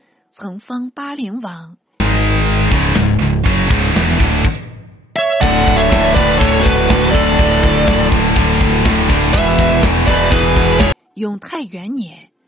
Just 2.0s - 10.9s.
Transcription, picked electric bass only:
2.00 2.67 G#1 loud
2.72 2.94 C#1 loud
2.94 3.18 C#1 medium
3.19 3.43 C#1 medium
3.46 3.68 F#1 loud
3.70 3.93 C#1 medium
3.95 4.17 E1 medium
4.20 4.43 D1 medium
5.43 5.64 D1 loud
5.67 5.89 D1 loud
5.92 6.13 D1 medium
6.16 6.38 D1 medium
6.41 6.63 D1 medium
6.66 6.87 D1 loud
6.90 7.12 D1 medium
7.14 7.36 D1 medium
7.39 7.60 D1 medium
7.64 7.85 D1 loud
7.88 8.09 D1 medium
8.12 8.33 D1 loud
8.37 8.58 D1 medium
8.60 8.82 D1 medium
8.85 9.07 D1 medium
9.10 9.31 D1 medium
9.34 9.56 E1 loud
9.58 9.80 E1 loud
9.84 10.05 E1 medium
10.07 10.29 E1 medium
10.32 10.53 E1 medium
10.56 10.78 E1 loud
10.81 10.92 E1 medium

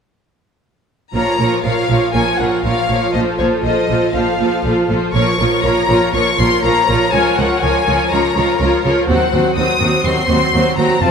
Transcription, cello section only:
1.15 1.23 A#2 soft
1.40 1.48 A#2 soft
1.64 1.72 A#2 soft
1.89 1.97 A#2 soft
2.14 2.22 A#2 soft
2.40 2.48 A#2 soft
2.65 2.73 A#2 soft
2.90 2.98 A#2 soft
3.15 3.23 A#2 soft
3.40 3.48 A#2 soft
3.64 3.72 A#2 soft
3.90 3.98 A#2 soft
4.15 4.23 A#2 soft
4.40 4.48 A#2 soft
4.65 4.73 A#2 soft
4.90 4.98 A#2 soft
5.15 5.23 A#2 soft
5.39 5.47 A#2 soft
5.64 5.72 A#2 soft
5.88 5.96 A#2 soft
6.13 6.21 A#2 medium
6.39 6.47 A#2 soft
6.63 6.71 A#2 soft
6.89 6.97 A#2 soft
7.14 7.22 C#2 soft
7.38 7.46 C#2 soft
7.63 7.71 C#2 soft
7.88 7.96 C#2 soft
8.13 8.21 C#2 medium
8.37 8.45 C#2 soft
8.60 8.68 C#2 soft
8.85 8.93 C#2 soft
9.09 9.17 D#2 soft
9.33 9.41 D#2 soft
9.57 9.65 D#2 soft
9.81 9.89 D#2 medium
10.05 10.13 D#2 medium
10.29 10.37 D#2 soft
10.54 10.62 D#2 soft
10.78 10.86 D#2 soft
11.02 11.10 F2 medium

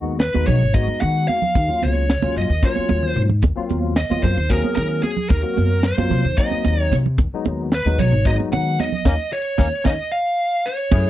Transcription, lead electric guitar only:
0.20 0.47 B4 medium
0.47 0.72 C#5 medium
0.74 1.01 D#5 medium
1.01 1.26 F#5 medium
1.28 1.83 F5 medium
1.83 2.33 C#5 medium
2.38 2.64 D#5 medium
2.65 3.04 C#5 medium
3.04 3.20 C5 medium
3.97 4.23 D#5 medium
4.23 4.51 C5 medium
4.50 4.75 A#4 medium
4.76 5.03 A#4 medium
5.03 5.28 G#4 medium
5.30 5.85 A#4 medium
5.84 6.38 C5 medium
6.38 6.81 D#5 medium
6.81 6.94 C#5 medium
7.75 8.01 B4 medium
7.99 8.24 C#5 medium
8.27 8.34 D#5 medium
8.53 8.77 F#5 medium
8.80 9.29 D#5 medium
9.33 9.86 C#5 medium
9.86 10.10 D#5 medium
10.12 10.68 F5 medium
10.66 11.09 C#5 medium

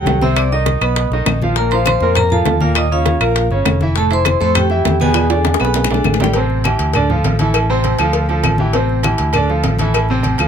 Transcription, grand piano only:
0.00 0.17 F#3 medium
0.00 0.17 F#4 medium
0.00 0.17 F#5 medium
0.22 0.47 C3 medium
0.22 0.47 C4 medium
0.22 0.47 C5 medium
0.52 0.77 D#3 medium
0.52 0.77 D#4 medium
0.52 0.77 D#5 medium
0.82 1.07 B3 medium
0.82 1.07 B4 medium
0.82 1.07 B5 medium
1.13 1.37 D#3 medium
1.13 1.37 D#4 medium
1.13 1.37 D#5 medium
1.42 1.54 F3 medium
1.42 1.55 F4 medium
1.42 1.55 F5 medium
1.58 1.70 A#2 medium
1.58 1.70 A#3 medium
1.58 1.70 A#4 medium
1.73 1.97 F3 medium
1.73 1.97 F4 medium
1.73 1.98 F5 medium
2.02 2.26 A#2 medium
2.02 2.27 A#3 medium
2.02 2.27 A#4 medium
2.31 2.56 F3 medium
2.31 2.56 F4 medium
2.31 2.56 F5 medium
2.61 2.86 A#2 medium
2.61 2.86 A#3 medium
2.61 2.86 A#4 medium
2.91 3.16 C#3 medium
2.91 3.16 C#4 medium
2.91 3.16 C#5 medium
3.21 3.46 A#3 medium
3.21 3.46 A#4 medium
3.21 3.46 A#5 medium
3.51 3.76 C#3 medium
3.51 3.76 C#4 medium
3.51 3.76 C#5 medium
3.82 3.94 E3 medium
3.82 3.94 E4 medium
3.82 3.94 E5 medium
3.96 4.08 A2 medium
3.96 4.08 A3 medium
3.96 4.09 A4 medium
4.11 4.35 E3 medium
4.11 4.35 E4 medium
4.11 4.35 E5 medium
4.40 4.65 A2 medium
4.40 4.65 A3 medium
4.40 4.65 A4 medium
4.70 4.95 E3 medium
4.70 4.95 E4 medium
4.70 4.95 E5 medium
5.01 5.25 B2 medium
5.01 5.25 B3 medium
5.01 5.25 B4 loud
5.31 5.55 D3 medium
5.31 5.55 D4 medium
5.31 5.55 D5 medium
5.60 5.85 B3 medium
5.60 5.85 B4 medium
5.60 5.85 B5 medium
5.91 6.15 D3 medium
5.91 6.15 D4 medium
5.91 6.16 D5 medium
6.21 6.33 G3 medium
6.21 6.33 G4 medium
6.21 6.33 G5 medium
6.36 6.60 C3 medium
6.36 6.60 C4 medium
6.36 6.61 C5 medium
6.66 6.90 E3 medium
6.66 6.90 E4 medium
6.66 6.90 G4 medium
6.95 7.08 D3 medium
6.95 7.08 D4 medium
6.95 7.08 D5 medium
7.10 7.34 F3 medium
7.10 7.35 F4 medium
7.10 7.35 A4 medium
7.40 7.65 E3 medium
7.40 7.65 E4 medium
7.40 7.65 A4 medium
7.70 7.94 C3 medium
7.70 7.94 C4 medium
7.70 7.95 C5 medium
8.00 8.24 F3 medium
8.00 8.24 F4 medium
8.00 8.25 A4 medium
8.29 8.54 F3 medium
8.29 8.54 F4 medium
8.29 8.54 A4 medium
8.59 8.72 E3 medium
8.59 8.72 E4 medium
8.59 8.72 G4 medium
8.74 8.99 C3 medium
8.74 8.99 C4 medium
8.74 9.00 C5 medium
9.04 9.29 E3 medium
9.04 9.29 E4 medium
9.04 9.29 G4 medium
9.34 9.47 D3 medium
9.34 9.47 D4 medium
9.34 9.47 D5 medium
9.49 9.74 F3 medium
9.49 9.74 F4 medium
9.49 9.74 A4 medium
9.80 10.04 E3 medium
9.80 10.04 E4 medium
9.80 10.04 A4 medium
10.10 10.34 C3 medium
10.10 10.35 C4 medium
10.10 10.35 C5 medium
10.40 10.47 F3 medium
10.40 10.47 F4 medium
10.40 10.47 A4 medium

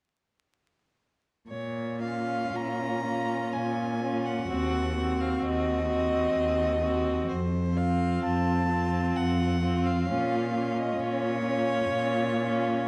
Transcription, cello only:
1.50 2.44 A#2 soft
2.55 3.42 A#2 soft
3.55 4.39 A#2 soft
4.50 5.32 D#2 soft
5.43 6.24 D#2 soft
6.35 7.18 D#2 soft
7.30 8.13 F2 soft
8.23 9.06 F2 soft
9.17 9.98 F2 soft
10.09 10.89 A#2 soft
10.99 11.81 A#2 soft
11.91 12.78 A#2 medium

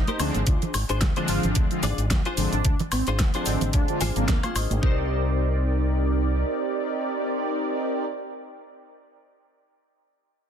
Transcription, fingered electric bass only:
0.20 0.29 D2 loud
0.35 0.43 G#1 medium
0.47 0.57 D2 loud
0.74 0.84 G#1 medium
0.89 1.03 G#1 medium
1.02 1.11 D2 medium
1.29 1.38 G#1 medium
1.44 1.52 G#1 medium
1.56 1.66 D2 loud
1.83 1.93 G#1 loud
1.98 2.12 G#1 medium
2.11 2.20 D2 medium
2.37 2.47 G#1 loud
2.52 2.60 G#1 medium
2.65 2.75 D2 loud
2.92 3.02 G#1 medium
3.07 3.21 G#1 medium
3.19 3.29 D2 medium
3.47 3.56 G#1 medium
3.62 3.69 G#1 medium
3.74 3.84 D2 loud
4.01 4.11 G#1 medium
4.16 4.24 G#1 medium
4.28 4.38 D2 loud
4.55 4.65 G#1 medium
4.71 4.79 G#1 loud

